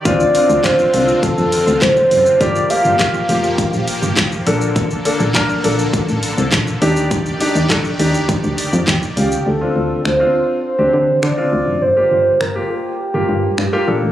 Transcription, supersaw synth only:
\new Staff \with { instrumentName = "Supersaw synth" } { \time 4/4 \key g \minor \tempo 4 = 102 <d c' f'>1 | <f bes g'>2.~ <f bes g'>8 <d bes a'>8~ | <d bes a'>2.~ <d bes a'>8 <ees g' d''>8~ | <ees g' d''>1 |
r1 | r1 | }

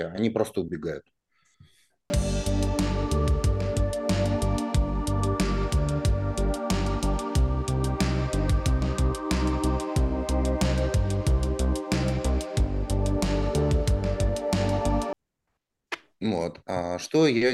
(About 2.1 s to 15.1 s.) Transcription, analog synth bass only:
\new Staff \with { instrumentName = "Analog synth bass" } { \clef bass \time 4/4 \key g \minor \tempo 4 = 92 g,,8 g,,8 g,,8 d,8 g,,8 g,,8 g,,8 g,,8 | g,,8 g,,8 g,,8 d,8 g,,8 g,,8 g,,8 g,,8 | c,8 c,8 c,8 g,,8 c,8 c,8 c,8 c,8 | c,8 c,8 c,8 g,,8 c,8 c,8 c,8 c,8 |
g,,8 g,,8 g,,8 d,8 g,,8 g,,8 g,,8 g,,8 | }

